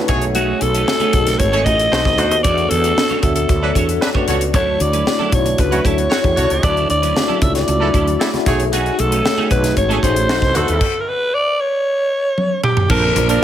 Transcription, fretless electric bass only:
0.09 B1
0.61 B1
1.13 B1
1.40 G#1
1.66 A1
1.92 B1
2.06 C2
2.18 D2
2.31 D#2
2.45 E2
2.71 E2
3.23 D2
3.49 D2
3.75 E2
4.28 C#2
4.54 D2
4.81 D2
5.32 B1
5.59 C#2
5.85 D2
6.24 E2
6.37 C2
6.51 C#2
6.63 D2
6.90 D2
7.42 C#2
7.68 C#2
7.94 D2
8.47 B1
8.99 B1
9.51 B1
9.77 G#1
10.03 A1
10.29 B1
10.42 C2
10.56 D2
10.69 D#2
12.90 A#1
13.16 A#1

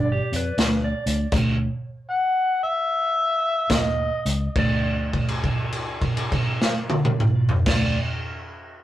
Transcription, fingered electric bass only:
Already playing: G1
0.32 F2
0.58 D2
1.06 D2
1.32 D2
3.70 D#2
4.25 C#2
4.56 D2
7.66 D2

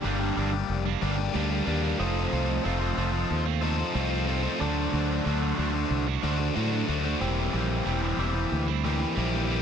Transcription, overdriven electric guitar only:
0.03 G3 A#3 D4 G4
0.20 A#3 D4 G4
0.36 G3 A#3 D4 G4
0.53 A#3 D4 G4
0.85 muted overdriven electric guitar stroke
1.01 G3 A#3 D4 G4
1.34 G3 A#3 D4 G4
1.50 A#3 D4 G4
1.66 G3 A#3 D4 G4
1.82 A#3 D4 G4
1.99 F3 C4 D#4 A4 C5
2.32 C4 D#4 A4 C5
2.64 F3 C4 D#4 A4 C5
2.80 D#4 A4 C5
2.96 C4 D#4 A4 C5
3.12 D#4 A4 C5
3.45 muted overdriven electric guitar stroke
3.61 C4 D#4 A4 C5
3.94 F3 C4 D#4 A4 C5
4.10 D#4 A4 C5
4.27 C4 D#4 A4 C5
4.43 D#4 A4 C5
4.60 D3 F#3 A3 D4 F#4 C5
4.92 A3 D4 F#4 C5
5.25 D3 F#3 A3 D4 F#4 C5
5.41 A3 D4 F#4 C5
5.57 A3 D4 F#4 C5
5.73 A3 D4 F#4 C5
6.07 muted overdriven electric guitar stroke
6.23 A3 D4 F#4 C5
6.55 D3 F#3 A3 D4 F#4 C5
6.71 A3 D4 F#4 C5
6.87 A3 D4 F#4 C5
7.04 A3 D4 F#4 C5
7.20 E3 A#3 C4 G4
7.52 E3 A#3 C4 G4
7.86 E3 A#3 C4 G4
8.02 A#3 C4 G4
8.18 E3 A#3 C4 G4
8.35 A#3 C4 G4
8.68 muted overdriven electric guitar stroke
8.84 E3 A#3 C4 G4
9.17 E3 A#3 C4 G4
9.33 A#3 C4 G4
9.49 E3 A#3 C4 G4

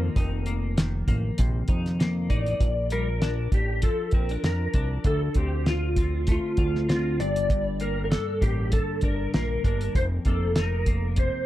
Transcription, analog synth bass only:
0.16 F1
1.08 A1
1.39 A#1
1.69 F2
2.30 A1
2.61 A#1
3.52 A1
4.13 A#1
4.43 F2
4.74 C2
5.05 D2
5.36 D2
6.58 D2
7.20 G1
8.42 A1
9.03 G1
9.35 A#1
9.65 G1
9.95 F1
10.25 F1

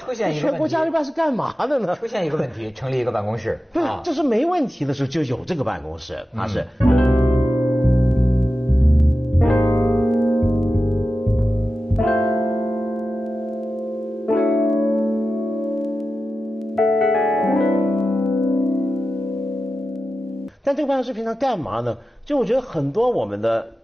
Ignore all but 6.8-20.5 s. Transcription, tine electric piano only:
6.83 B2 D4
6.87 E4 G4
6.92 B4
6.98 C5
9.41 A#3 D#4
9.45 G4 G#4
9.50 C5
11.98 A3 E4
12.03 F4 G4
12.07 C5
14.28 A3 D4
14.33 E4 F#4
14.37 C#5
16.78 A4 E5 F#5
17.01 G#4 E5 F#5
17.15 F#4 D5 G#5
17.38 E4 C#5
17.43 G3
17.47 C4
17.52 D4
17.56 E4
17.60 B4

